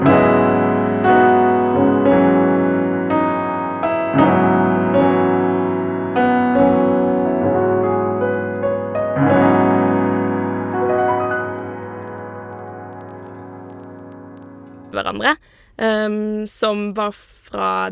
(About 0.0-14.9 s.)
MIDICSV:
0, 0, Header, 1, 2, 480
1, 0, Start_track
1, 0, Key_signature, 4, "minor"
1, 0, Tempo, 1008403
1, 22, Time_signature, 4, 2, 24, 8
1, 982, Tempo, 1045296
1, 1462, Tempo, 1086957
1, 1942, Tempo, 1142857
1, 2422, Tempo, 1212121
1, 2902, Tempo, 1298701
1, 3382, Tempo, 1398601
1, 3862, Tempo, 1435407
1, 5761, End_track
2, 0, Start_track
2, 0, Title_t, "Grand piano"
2, 0, Program_c, 0, 0
2, 0, Control_c, 0, 64, 127
2, 7, Note_on_c, 0, 37, 53
2, 20, Note_on_c, 0, 44, 49
2, 27, Note_on_c, 0, 64, 90
2, 29, Control_c, 0, 64, 0
2, 29, Note_on_c, 0, 52, 50
2, 40, Note_on_c, 0, 54, 45
2, 48, Note_on_c, 0, 56, 64
2, 50, Note_on_c, 0, 59, 62
2, 63, Note_on_c, 0, 75, 59
2, 105, Control_c, 0, 64, 127
2, 496, Note_on_c, 0, 66, 81
2, 508, Note_off_c, 0, 59, 0
2, 515, Note_off_c, 0, 64, 0
2, 515, Note_on_c, 0, 59, 59
2, 518, Note_on_c, 0, 63, 58
2, 819, Note_off_c, 0, 44, 0
2, 825, Note_off_c, 0, 56, 0
2, 826, Note_on_c, 0, 44, 39
2, 827, Note_on_c, 0, 49, 35
2, 832, Note_on_c, 0, 56, 38
2, 836, Note_on_c, 0, 61, 45
2, 970, Note_off_c, 0, 61, 0
2, 977, Note_on_c, 0, 61, 74
2, 995, Note_off_c, 0, 66, 0
2, 997, Note_off_c, 0, 52, 0
2, 1000, Note_off_c, 0, 54, 0
2, 1003, Note_on_c, 0, 52, 53
2, 1007, Note_on_c, 0, 54, 57
2, 1452, Note_off_c, 0, 59, 0
2, 1452, Note_off_c, 0, 63, 0
2, 1459, Note_on_c, 0, 63, 74
2, 1474, Note_off_c, 0, 61, 0
2, 1781, Note_on_c, 0, 64, 72
2, 1793, Note_off_c, 0, 63, 0
2, 1907, Note_off_c, 0, 37, 0
2, 1914, Note_on_c, 0, 37, 50
2, 1916, Note_off_c, 0, 44, 0
2, 1923, Note_on_c, 0, 44, 45
2, 1927, Note_off_c, 0, 52, 0
2, 1929, Note_off_c, 0, 64, 0
2, 1932, Note_off_c, 0, 54, 0
2, 1933, Note_on_c, 0, 52, 45
2, 1937, Note_on_c, 0, 63, 87
2, 1938, Note_on_c, 0, 54, 45
2, 1944, Note_off_c, 0, 49, 0
2, 1946, Note_off_c, 0, 56, 0
2, 1949, Note_on_c, 0, 59, 44
2, 1954, Note_off_c, 0, 63, 0
2, 1958, Note_off_c, 0, 54, 0
2, 1959, Note_off_c, 0, 59, 0
2, 1960, Note_off_c, 0, 75, 0
2, 1960, Note_on_c, 0, 63, 58
2, 1964, Note_on_c, 0, 54, 59
2, 1965, Note_on_c, 0, 59, 57
2, 2255, Note_on_c, 0, 61, 76
2, 2275, Note_off_c, 0, 54, 0
2, 2278, Note_off_c, 0, 52, 0
2, 2281, Note_on_c, 0, 54, 53
2, 2284, Note_on_c, 0, 52, 51
2, 2740, Note_off_c, 0, 59, 0
2, 2746, Note_on_c, 0, 59, 70
2, 2753, Note_off_c, 0, 61, 0
2, 2902, Note_on_c, 0, 61, 66
2, 2908, Note_off_c, 0, 59, 0
2, 2911, Note_off_c, 0, 52, 0
2, 2915, Note_off_c, 0, 54, 0
2, 2916, Note_on_c, 0, 52, 43
2, 2920, Note_on_c, 0, 54, 45
2, 3162, Note_on_c, 0, 64, 34
2, 3214, Note_off_c, 0, 44, 0
2, 3219, Note_on_c, 0, 44, 33
2, 3225, Note_on_c, 0, 49, 32
2, 3226, Note_off_c, 0, 61, 0
2, 3228, Note_on_c, 0, 56, 33
2, 3232, Note_on_c, 0, 61, 38
2, 3270, Note_on_c, 0, 66, 40
2, 3301, Note_off_c, 0, 64, 0
2, 3375, Note_on_c, 0, 68, 40
2, 3435, Note_off_c, 0, 66, 0
2, 3505, Note_on_c, 0, 71, 42
2, 3605, Note_off_c, 0, 68, 0
2, 3649, Note_on_c, 0, 73, 44
2, 3711, Note_off_c, 0, 71, 0
2, 3760, Note_on_c, 0, 75, 43
2, 3785, Note_off_c, 0, 73, 0
2, 3826, Note_off_c, 0, 37, 0
2, 3832, Note_on_c, 0, 37, 54
2, 3845, Note_off_c, 0, 44, 0
2, 3850, Note_on_c, 0, 44, 51
2, 3856, Note_off_c, 0, 52, 0
2, 3858, Note_off_c, 0, 54, 0
2, 3864, Note_off_c, 0, 49, 0
2, 3865, Note_off_c, 0, 56, 0
2, 3867, Note_off_c, 0, 61, 0
2, 3867, Note_on_c, 0, 52, 52
2, 3868, Control_c, 0, 64, 0
2, 3870, Note_off_c, 0, 63, 0
2, 3878, Note_on_c, 0, 61, 69
2, 3883, Note_on_c, 0, 54, 50
2, 3898, Note_on_c, 0, 59, 50
2, 3916, Note_on_c, 0, 63, 63
2, 3920, Control_c, 0, 64, 127
2, 3921, Note_off_c, 0, 75, 0
2, 4359, Note_on_c, 0, 66, 38
2, 4384, Note_on_c, 0, 71, 34
2, 4412, Note_on_c, 0, 75, 33
2, 4441, Note_on_c, 0, 78, 33
2, 4475, Note_on_c, 0, 83, 32
2, 4514, Note_on_c, 0, 87, 31
2, 4551, Note_on_c, 0, 90, 30
2, 5147, Note_off_c, 0, 37, 0
2, 5165, Note_off_c, 0, 44, 0
2, 5179, Note_off_c, 0, 61, 0
2, 5181, Note_off_c, 0, 52, 0
2, 5197, Note_off_c, 0, 54, 0
2, 5212, Note_off_c, 0, 59, 0
2, 5231, Note_off_c, 0, 63, 0
2, 5660, Note_off_c, 0, 66, 0
2, 5685, Note_off_c, 0, 71, 0
2, 5714, Note_off_c, 0, 75, 0
2, 5743, Note_off_c, 0, 78, 0
2, 5761, Note_off_c, 0, 83, 0
2, 5761, Note_off_c, 0, 87, 0
2, 5761, Note_off_c, 0, 90, 0
2, 5761, End_track
0, 0, End_of_file